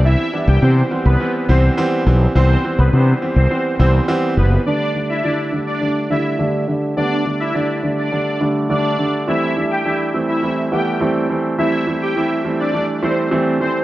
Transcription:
<<
  \new Staff \with { instrumentName = "Supersaw synth" } { \time 4/4 \key g \major \tempo 4 = 104 <e' e''>8 r16 <g' g''>16 <c' c''>16 r8 <b b'>8 r16 <c' c''>16 r4 r16 | <c' c''>8 r16 <b b'>16 <c' c''>16 r8 <c' c''>8 r16 <c' c''>16 r8. <b b'>16 r16 | <d' d''>8 r16 <e' e''>16 <d' d''>16 r8 <d' d''>8 r16 <e' e''>16 r4 r16 | <d' d''>8 r16 <e' e''>16 <d' d''>16 r8 <d' d''>8. r8 <d' d''>8. r16 |
<e' e''>8 r16 <g' g''>16 <e' e''>16 r8 <e' e''>8 r16 <g' g''>16 r4 r16 | <e' e''>8 r16 <g' g''>16 <e' e''>16 r8 <d' d''>8 r16 <c' c''>16 r8. <c' c''>16 r16 | }
  \new Staff \with { instrumentName = "Grand piano" } { \clef bass \time 4/4 \key g \major <e g b c'>8 <e g b d'>8 <e g b c'>8 <e g b c'>8 <e g b c'>8 <e g b c'>8 <e g b c'>8 <e g b c'>8 | <e g b c'>8 <e g b c'>8 <e g b d'>8 <e g b c'>8 <e g b c'>8 <e g b c'>8 <e g b c'>8 <e g b c'>8 | <d g a d'>8 <d g a d'>8 <d g a e'>8 <d g a d'>8 <d g a d'>8 <d g a d'>8 <d g a d'>8 <d g a d'>8 | <d g a b>8 <d g a d'>8 <d g a e'>8 <d g a d'>8 <d g a d'>8 <d g a d'>8 <d g a d'>8 <d g a d'>8 |
<e g a c'>8 <e g a d'>8 <e g a d'>8 <e g a c'>8 <e g a c'>8 <e g a b>8 <e g a c'>8 <e g a c'>8 | <e g a c'>8 <e g a c'>8 <e g a c'>8 <e g a c'>8 <e g a d'>8 <e g a c'>8 <e g a c'>8 <e g a c'>8 | }
  \new Staff \with { instrumentName = "Fretless electric bass" } { \clef bass \time 4/4 \key g \major c,8 r16 c,16 c8 r16 c,16 r8 c,8 r8 b,,8 | c,8 r16 c,16 c8 r16 c,16 r8 c,8 r8 fis,,8 | r1 | r1 |
r1 | r1 | }
>>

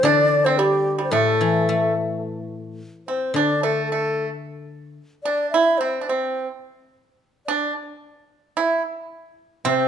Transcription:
<<
  \new Staff \with { instrumentName = "Xiao" } { \time 2/4 \tempo 4 = 109 d''8. c''16 g'8.~ g'32 c''32 | a'4. r8 | r4. c''8 | d''8 a'8 a'8. r16 |
r4. d''8 | e''8 c''8 c''8. r16 | r4. d''8 | r4. e''8 |
r4. c''8 | }
  \new Staff \with { instrumentName = "Pipa" } { \time 2/4 d'8. c'16 g8. g16 | a4. r8 | r4. c'8 | d'8 a8 a8. r16 |
r4. d'8 | e'8 c'16. d'32 c'8. r16 | r4. d'8 | r4. e'8 |
r4. c'8 | }
  \new Staff \with { instrumentName = "Guzheng" } { \clef bass \time 2/4 <d e>2 | a,8 e8 a4~ | a4 r4 | d2~ |
d4 r4 | r2 | r2 | r2 |
r4. c8 | }
>>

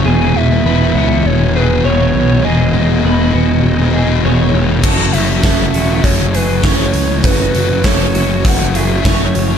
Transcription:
<<
  \new Staff \with { instrumentName = "Soft synth lead" } { \time 4/4 \key e \major \tempo 4 = 100 gis''8 e''4. cis''8 b'8 cis''4 | dis''4 dis''4 dis''4. r8 | a''8 e''4. cis''8 b'8 cis''4 | b'4 cis''4 fis''8 e''4 r8 | }
  \new Staff \with { instrumentName = "Clean electric guitar" } { \time 4/4 \key e \major gis'4 b'8 fis'4 gis'8 cis''4 | gis'4 b'8 fis'4 gis'8 cis''4 | fis'4 a'8 fis'4 gis'8 cis''4 | fis'4 a'8 fis'4 gis'8 cis''4 | }
  \new Staff \with { instrumentName = "Clean electric guitar" } { \time 4/4 \key e \major <e, b, gis b gis'>8 <gis b gis'>16 <gis b gis'>16 <e, b, gis b gis'>8 <gis b gis'>16 <gis b gis'>8 <gis b gis'>16 <gis b gis'>16 <gis b gis'>16 <e, b, gis b gis'>8 <gis b gis'>8 | <e, b, gis b gis'>8 <gis b gis'>16 <gis b gis'>16 <e, b, gis b gis'>8 <gis b gis'>16 <gis b gis'>8 <gis b gis'>16 <gis b gis'>16 <gis b gis'>16 <e, b, gis b gis'>8 <dis gis b gis'>8 | <fis, cis e a cis' fis'>8 <e a cis' fis'>16 <e a cis' fis'>16 <fis, cis e a cis' fis'>8 <e a cis' fis'>16 <e a cis' fis'>8 <e a cis' fis'>16 <e a cis' fis'>16 <e a cis' fis'>16 <fis, cis e a cis' fis'>8 <e a cis' fis'>8 | <fis, cis e a cis' fis'>8 <e a cis' fis'>16 <e a cis' fis'>16 <fis, cis e a cis' fis'>8 <e a cis' fis'>16 <e a cis' fis'>8 <e a cis' fis'>16 <e a cis' fis'>16 <e a cis' fis'>16 <fis, cis e a cis' fis'>8 <e a cis' fis'>8 | }
  \new Staff \with { instrumentName = "Distorted electric guitar" } { \clef bass \time 4/4 \key e \major <e, b, e>8 <e, b, e>16 <b, e>16 <e, b, e>8 <e, b, e>16 <b, e>8 <b, e>16 <e, b, e>16 <b, e>16 <e, b, e>16 <b, e>8 <b, e>16 | <e, b, e>8 <e, b, e>16 <b, e>16 <e, b, e>8 <e, b, e>16 <b, e>8 <b, e>16 <e, b, e>16 <b, e>16 <e, b, e>16 <b, e>8 <b, e>16 | <fis, cis fis>8 <fis, cis fis>16 <cis fis>16 <fis, cis fis>8 <fis, cis fis>16 <cis fis>8 <cis fis>16 <fis, cis fis>16 <cis fis>16 <fis, cis fis>16 <cis fis>8 <cis fis>16 | <fis, cis fis>8 <fis, cis fis>16 <cis fis>16 <fis, cis fis>8 <fis, cis fis>16 <cis fis>8 <cis fis>16 <fis, cis fis>16 <cis fis>16 <fis, cis fis>16 <cis fis>8 <cis fis>16 | }
  \new Staff \with { instrumentName = "Picked electric bass" } { \clef bass \time 4/4 \key e \major e,,8 e,,8 e,,8 cis,8 e,,4 e,,8 b,,8 | e,,8 e,,8 e,,8 e,,8 e,,4 e,,8 e,,8 | fis,,8 fis,,8 fis,,8 e,,8 fis,,4 fis,,8 cis,8 | fis,,8 fis,,8 fis,,8 fis,,8 fis,,4 fis,,8 fis,,8 | }
  \new DrumStaff \with { instrumentName = "Drums" } \drummode { \time 4/4 r4 r4 r4 r4 | r4 r4 r4 r4 | <cymc bd>8 hho8 <hho bd sn>8 hho8 <hho bd>8 hho8 <hho bd sn>8 hho8 | <hho bd>8 hho8 <hho bd sn>8 hho8 <hho bd>8 hho8 <hho bd sn>8 hho8 | }
>>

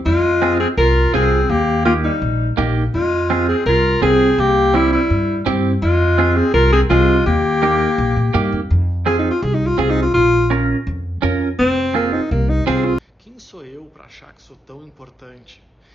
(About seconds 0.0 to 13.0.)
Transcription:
<<
  \new Staff \with { instrumentName = "Alto saxophone" } { \time 4/4 \key f \minor \tempo 4 = 166 f'4. aes'8 bes'4 aes'4 | g'4 f'8 ees'4. r4 | f'4. aes'8 bes'4 aes'4 | g'4 e'8 e'4. r4 |
f'4. aes'8 bes'8 aes'8 f'4 | g'2.~ g'8 r8 | r4 \tuplet 3/2 { aes'8 ees'8 f'8 aes'8 ees'8 f'8 aes'8 ees'8 f'8 } | f'4 r2. |
c'4 bes8 ees'8 bes8 ees'8 c'8 f'8 | }
  \new Staff \with { instrumentName = "Clean electric guitar" } { \time 4/4 \key f \minor r4 <c' f' aes'>8 r4. <c' f' aes'>8 r8 | r4 <bes ees' g'>8 r4. <bes ees' g'>8 r8 | r4 <c' f' aes'>8 r4. <c' f' aes'>8 r8 | r4 <c' e' g'>8 r4. <c' e' g'>8 r8 |
r4 <c' f' aes'>8 r4. <c' f' aes'>8 r8 | r4 <bes ees' g'>8 r4. <bes ees' g'>8 r8 | r4 <c' f' aes'>8 r4. <c' f' aes'>8 r8 | r4 <des' f' bes'>8 r4. <des' f' bes'>8 r8 |
r4 <c' f' aes'>8 r4. <c' f' aes'>8 r8 | }
  \new Staff \with { instrumentName = "Clarinet" } { \time 4/4 \key f \minor aes4. c'8 f'4 c'4 | bes4 bes8 g4. r4 | aes4. c'8 f'4 c'4 | bes4 g8 g4. r4 |
aes4. c'8 f'8 c'8 aes4 | bes2.~ bes8 r8 | r1 | r1 |
r1 | }
  \new Staff \with { instrumentName = "Upright bass" } { \clef bass \time 4/4 \key f \minor f,2 c,4 c,4 | ees,2 bes,,4 bes,,4 | f,2 c,4 c,4 | c,2 g,4 g,4 |
f,2 c,4 c,4 | ees,2 bes,,8 bes,8 g,8 f,8 | f,2 c,4 c,4 | bes,,2 f,4 f,4 |
f,,2 c,4 c,4 | }
>>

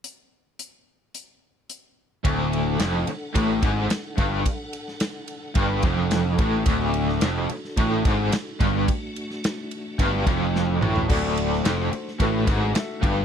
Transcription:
<<
  \new Staff \with { instrumentName = "Grand piano" } { \time 4/4 \key c \lydian \tempo 4 = 108 r1 | r1 | r1 | r1 |
r1 | <fis' a' d''>4 <fis' a' c''>4 <fis' a' b'>4 <fis' a' e''>4 | }
  \new Staff \with { instrumentName = "Tonewheel organ" } { \time 4/4 \key c \lydian r1 | <d' a' fis''>1 | <d' a' fis''>1 | <d' fis' a'>1 |
<a d' fis'>1 | <a d' fis'>1 | }
  \new Staff \with { instrumentName = "Overdriven electric guitar" } { \clef bass \time 4/4 \key c \lydian r1 | d,4 f,8 r8 a,8 gis,8 r8 g,8 | r2 g,8 f,4 a,8 | d,4 f,8 r8 a,8 gis,8 r8 g,8 |
r2 g,8 f,4 a,8 | d,4 f,8 r8 a,8 gis,8 r8 g,8 | }
  \new Staff \with { instrumentName = "Overdriven electric guitar" } { \clef bass \time 4/4 \key c \lydian r1 | d,4 f,8 r8 a,8 gis,8 r8 g,8 | r2 g,8 f,4 a,8 | d,4 f,8 r8 a,8 gis,8 r8 g,8 |
r2 g,8 f,4 a,8 | d,4 f,8 r8 a,8 gis,8 r8 g,8 | }
  \new Staff \with { instrumentName = "Picked electric bass" } { \clef bass \time 4/4 \key c \lydian r1 | d,,4 f,,8 r8 a,,8 gis,,8 r8 g,,8 | r2 g,,8 f,,4 a,,8 | d,,4 f,,8 r8 a,,8 gis,,8 r8 g,,8 |
r2 g,,8 f,,4 a,,8 | d,,4 f,,8 r8 a,,8 gis,,8 r8 g,,8 | }
  \new DrumStaff \with { instrumentName = "Drums" } \drummode { \time 4/4 hh4 hh4 hh4 hh4 | <bd cymr>8 cymr8 <cymr sn>8 cymr8 <bd cymr>8 <bd cymr>8 <cymr sn>8 <bd cymr>8 | <bd cymr>8 cymr16 sn16 <cymr sn>8 cymr8 <bd cymr>8 <bd cymr>8 <cymr sn>8 <bd cymr>8 | <bd cymr>8 cymr16 sn16 <cymr sn>8 cymr16 sn16 <bd cymr>8 <bd cymr>8 <cymr sn>8 <bd cymr>8 |
<bd cymr>8 cymr16 sn16 <cymr sn>8 cymr8 <bd cymr>8 <bd cymr>8 sn8 toml16 tomfh16 | <cymc bd>8 cymr16 sn16 <cymr sn>8 cymr16 sn16 <bd cymr>8 <bd cymr>8 <cymr sn>8 <bd cymr>8 | }
>>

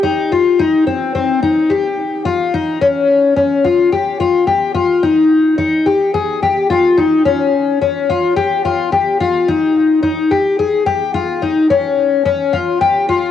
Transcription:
\new Staff \with { instrumentName = "Twelve-string acoustic guitar" } { \time 4/4 \key des \lydian \tempo 4 = 108 ees'8 f'8 ees'8 c'8 c'8 ees'8 g'4 | f'8 ees'8 des'4 des'8 f'8 g'8 f'8 | g'8 f'8 ees'4 ees'8 g'8 aes'8 g'8 | f'8 ees'8 des'4 des'8 f'8 g'8 f'8 |
g'8 f'8 ees'4 ees'8 g'8 aes'8 g'8 | f'8 ees'8 des'4 des'8 f'8 g'8 f'8 | }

